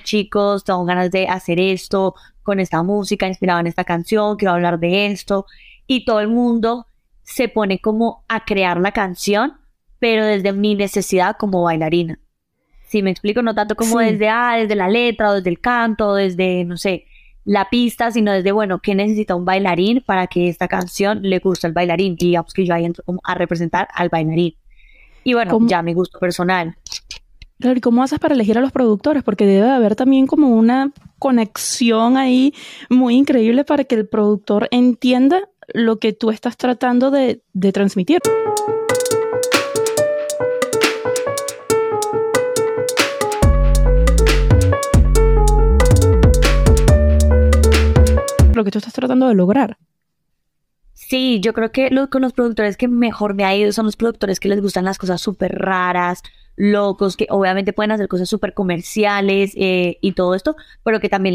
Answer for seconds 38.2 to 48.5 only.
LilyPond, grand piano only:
\new Staff \with { instrumentName = "Grand piano" } { \time 4/4 \key fis \minor \tempo 4 = 139 a'8 gis'8 a'8 b'8 a'8 b'8 cis''8 a'8 | d''4 b'8. a'8. b'8 cis''8 r8 | a'8 gis'8 a'8 b'8 a'8 b'8 cis''8 gis'8 | cis''4 b'8. a'8. b'8 cis''8 r8 |
a'8 gis'8 a'8 b'8 a'8 b'8 cis''8 a'8 | d''4 b'8. a'8. b'8 cis''8 r8 | }